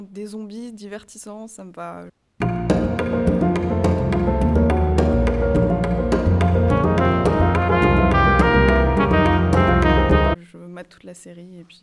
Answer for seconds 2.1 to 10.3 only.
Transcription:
2.40 A#1 F3 F4 F5, high bongo, high conga
2.56 high conga
2.70 A#3 A#4 C5, high bongo, high conga
2.83 F2, high bongo, high conga
2.98 A#3 A#4 C5, high bongo, high conga
3.12 A#3 A#4 C5, high conga
3.27 F2, high bongo, low bongo, high conga
3.41 F3 F4 F5, high bongo, high conga
3.56 high bongo, high conga
3.70 A3 A4 C5, high conga
3.84 A3 A4 C5, high bongo, high conga
3.98 C2, high bongo, high conga
4.13 F3 F4 F5, high bongo, high conga
4.27 A3 A4 C5, high conga
4.41 D#2, high bongo, low bongo, high conga
4.55 A#3 A#4 C#5, high bongo, high conga
4.69 F#3 F#4 F#5, high bongo, high conga
4.84 high conga
4.98 A#3 A#4 C#5, high bongo, high conga
5.12 A#1, high bongo, high conga
5.27 A#3 A#4 C#5, high bongo, high conga
5.41 A#3 A#4 C#5, high conga
5.55 A#1, high bongo, low bongo, high conga
5.69 F3 F4 F5, high bongo
5.83 high bongo, high conga
5.97 A#3 A#4 C5, high conga
6.12 A#3 A#4 C5, high bongo, high conga
6.26 F2, high bongo, high conga
6.41 F3 F4 F5, high bongo, high conga
6.54 A#3 A#4 C5, high conga
6.68 A#1 C#3 C#4, high bongo, low bongo, high conga
6.83 D#3 G#3 D#4 G#4 A#4, high bongo, high conga
6.98 C3 F3 C4 F4 F5, high bongo, high conga
7.12 high conga
7.25 D#3 G#3 D#4 G#4 A#4, high bongo, high conga
7.39 F2 F3 F4 F5, high bongo, high conga
7.54 F3 F4, high bongo, high conga
7.68 F3 G#3 F4 G#4 A#4, high conga
7.82 C2 G#3 G#4 A#4, high bongo, low bongo, high conga
7.97 E3 E4 E5, high bongo, high conga
8.11 G3 G4, high bongo, high conga
8.25 G3 G4 A#4, high conga
8.39 A#3 A#4, high bongo, high conga
8.54 C2 G3 G4 A#4, high bongo, high conga
8.68 E3 E4 E5, high bongo, high conga
8.82 high conga
8.96 F2 C#3 G3 C#4 G4 A#4, high bongo, low bongo, high conga
9.11 D#3 D#4, high bongo, high conga
9.25 F3 F4 F5, high bongo, high conga
9.39 high conga
9.53 C3 G#3 C4 G#4 C5, high bongo, high conga
9.67 C2 F3 F4 F5, high bongo, high conga
9.81 D#3 D#4, high bongo, high conga
9.96 G#3 G#4 C5, high conga
10.09 C#2 D#3 G#3 D#4 G#4 C5, high bongo, low bongo, high conga
10.25 E3 E4 E5, high bongo

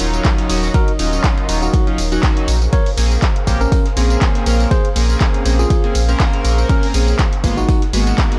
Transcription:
Already playing: F#3 D#4 A#4 C#5 D#5
0.00 D#1 F#3 C#4 D#4 F4, open hi-hat, ride, tambourine
0.14 snare, closed hi-hat, tambourine
0.25 kick, snare, clap, closed hi-hat, ride
0.38 snare, closed hi-hat
0.49 D#1 F#3 C#4 D#4 F#4, open hi-hat, ride, tambourine
0.63 snare, tambourine
0.74 F#4 A#4, kick, closed hi-hat, ride
0.88 closed hi-hat
0.99 D#1 F#3 C#4 D#4 F4, open hi-hat, ride, tambourine
1.13 tambourine
1.24 kick, snare, clap, closed hi-hat, ride, tambourine
1.38 closed hi-hat
1.49 D#1 F#3 C#4 D#4 F4, open hi-hat, ride, tambourine
1.62 D#4 F#4, tambourine
1.74 kick, closed hi-hat, ride
1.87 F#3 C#4 D#4 F4, closed hi-hat
1.98 D#1, open hi-hat, ride, tambourine
2.12 F#3 C#4 D#4 F#4, closed hi-hat, tambourine
2.23 kick, snare, clap, closed hi-hat, ride, tambourine
2.37 closed hi-hat
2.48 A#1 G#4 C5 F5, open hi-hat, ride, tambourine
2.62 tambourine
2.73 A#4 C#5, kick, closed hi-hat, ride, tambourine
2.86 open hi-hat, ride
2.97 A#1 A#3 C4 C#4 G#4, open hi-hat, ride, tambourine
3.11 tambourine
3.22 kick, snare, clap, closed hi-hat, ride
3.36 closed hi-hat
3.47 A#1 A#3 C4 C#4 G4, kick, snare, open hi-hat, ride, tambourine
3.61 C#4 A#4, tambourine
3.72 kick, closed hi-hat, open hi-hat, tambourine
3.86 snare, closed hi-hat
3.97 A#1 A#3 C4 C#4 G#4, open hi-hat, ride, tambourine
4.10 snare, closed hi-hat, tambourine
4.21 kick, snare, clap, closed hi-hat, ride
4.35 snare, closed hi-hat
4.46 A#1 A#3 C4 C#4 A#4, open hi-hat, ride, tambourine
4.60 snare, tambourine
4.71 G#4 C5, kick, closed hi-hat, ride, tambourine
4.85 closed hi-hat
4.96 A#1 A#3 C4 C#4 G#4, open hi-hat, ride, tambourine
5.10 tambourine
5.21 kick, snare, clap, closed hi-hat, ride, tambourine
5.34 closed hi-hat
5.45 A#1 A#3 C4 C#4 G#4, open hi-hat, ride, tambourine
5.59 F4 G#4, tambourine
5.70 kick, closed hi-hat, ride, tambourine
5.84 A#3 C4 C#4 G#4, closed hi-hat
5.95 A#1, open hi-hat, ride, tambourine
6.08 A#3 C4 C#4 A#4, closed hi-hat, tambourine
6.20 kick, snare, clap, closed hi-hat, ride, tambourine
6.33 closed hi-hat
6.45 A#1, open hi-hat, ride, tambourine
6.58 tambourine
6.69 C#4 A#4, kick, closed hi-hat, ride, tambourine
6.83 open hi-hat, ride
6.94 A#1 A#3 C4 C#4 G#4, open hi-hat, ride, tambourine
7.08 tambourine
7.19 kick, snare, clap, closed hi-hat, ride, tambourine
7.33 closed hi-hat
7.44 G#1 G#3 A#3 B3 D#4 F4 G#4 A#4 F#5, kick, snare, open hi-hat, ride, tambourine
7.57 D#4 F#4, tambourine
7.69 kick, closed hi-hat, open hi-hat, tambourine
7.82 snare, closed hi-hat
7.93 G#1 G#3 A#3 B3 F#4, open hi-hat, ride, tambourine
8.07 snare, closed hi-hat, tambourine
8.18 kick, snare, clap, closed hi-hat, ride, tambourine
8.32 snare, closed hi-hat

